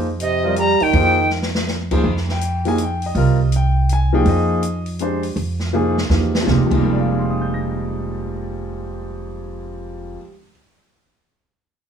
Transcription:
Already playing: F2
0.20 C3 D#5, closed hi-hat
0.43 G3 C4 F4 A#4 D5
0.56 G3 A#5, closed hi-hat
0.80 D#3 G5, muted upright bass stroke, open hi-hat
0.93 F2 F3 A#3 D#4 G#4 C5, open hi-hat
1.30 snare
1.42 snare
1.55 snare
1.67 snare
1.91 F3 A#3 D#4 G#4 C5, kick, crash
2.04 F2
2.17 snare
2.29 G5, snare
2.41 closed hi-hat
2.65 F3 A#3 D#4 G#4 G#5, open hi-hat
2.78 closed hi-hat
2.83 G5
3.02 open hi-hat
3.06 D#5
3.15 C2 G3 C4 F4 A#4, open hi-hat
3.52 closed hi-hat
3.56 G5
3.89 G#5, closed hi-hat
4.13 F3 A#3 D#4 G#4 G5
4.25 F2 D#5, open hi-hat
4.63 closed hi-hat
4.86 open hi-hat
4.99 G#3 D4 G4 C5, closed hi-hat
5.23 open hi-hat
5.36 F2, open hi-hat
5.60 snare
5.73 F3 A#3 D#4 G#4, mid tom
5.98 snare
6.09 E2 F3 A#3 D#4 G4, snare
6.35 snare
6.41 F2 F3
6.46 F1 G#3 A#3, kick, snare
6.51 D#4 G4
6.65 F2 F3
6.70 F1 G#3 A#3, kick, crash
6.75 G3 D#4
6.85 A#4
6.92 D5
7.00 F5
7.09 G#5
7.19 C6
7.30 D#6
7.42 G6
7.54 A#6

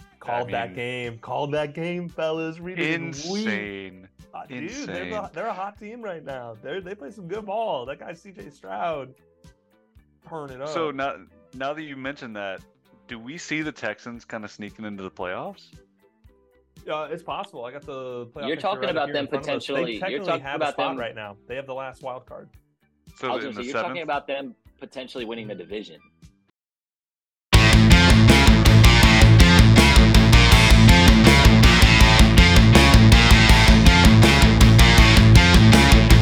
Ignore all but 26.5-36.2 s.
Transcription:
27.54 A1 A2, kick, china
27.73 A1 A2, kick
27.91 F2 F3, kick, china
28.10 A1 A2, kick
28.27 C#2 C#3, snare, china
28.46 A1 A2, kick
28.66 A1 A2, kick, china
28.84 A#1 A#2, kick
29.03 A1 A2, kick, china
29.21 A1 A2, kick
29.40 F2 F3, kick, china
29.58 A1 A2, kick
29.77 C#2 C#3, snare, china
29.96 A1 A2, kick
30.14 A1 A2, kick, china
30.33 A#1 A#2, kick
30.51 A1 A2, kick, crash, china
30.70 A1 A2, kick
30.88 F2 F3, kick, china
31.08 A1 A2, kick
31.25 C#2 C#3, snare, china
31.45 A1 A2, kick
31.63 A#1 A#2, kick, china
31.82 A1 A2, kick
32.01 A1 A2, kick, china
32.19 A1 A2, kick
32.38 F2 F3, kick, china
32.56 A1 A2, kick
32.75 C#2 C#3, snare, china
32.94 A1 A2, kick
33.12 A#1 A#2, kick, china
33.31 A1 A2, kick
33.49 A1 A2, kick, china, crash
33.68 A1 A2, kick
33.86 F2 F3, kick, china
34.05 A1 A2, kick
34.23 C#2 C#3, snare, china
34.42 A1 A2, kick
34.61 A1 A2, kick, china
34.79 A#1 A#2, kick
34.98 A1 A2, kick, china
35.17 A1 A2, kick
35.35 F2 F3, kick, china
35.54 A1 A2, kick
35.72 C#2 C#3, snare, china
35.92 A1 A2, kick
36.10 A1 A2, kick, china

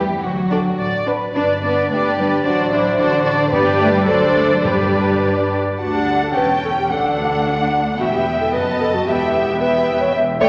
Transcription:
Already playing: E2 G4
0.08 E3
0.22 D2 F#3 F#4
0.51 D4 A4 D5
0.79 A1 D5
1.07 D4 B4
1.35 G1 D4 B4 D5
1.63 B3 D4 B4 D5
1.91 G1 A3 D4 G4 B4 D5
2.18 G3 D4 B4 D5
2.44 A1 F#3 D4 F#4 C5 D5
2.71 D4 E4 C5 D5
2.98 A1 D3 D4 F#4 C5 D5
3.24 D4 F#4 C5 D5
3.51 G1 G2 B3 D4 G4 B4 D5
3.66 G3
3.79 A3
3.93 G3
4.06 D2 F#3 D4 A4 C5 D5
4.21 G3
4.36 A3
4.51 F#3
4.63 G2 G3 D4 G4 B4 D5
5.79 D2 D4 F#4 F#5 A5
5.93 G4
6.23 A4
6.34 E1 E2 C#4 B4 G5 A5
6.63 A4 G5
6.78 G4
6.90 D2 D4 A4 F#5
7.99 E1 E2 B3 F#4 E5 G5
8.13 G4
8.41 A4
8.53 F#1 F#2 B3 B4 D#5 A5
8.81 A4
8.94 F#4
9.07 E1 E2 B3 G4 E5 G5
9.60 B3 B4 E5 G5
10.00 C#5
10.14 E1 E2 E5
10.40 A3 C#5 D5 G5

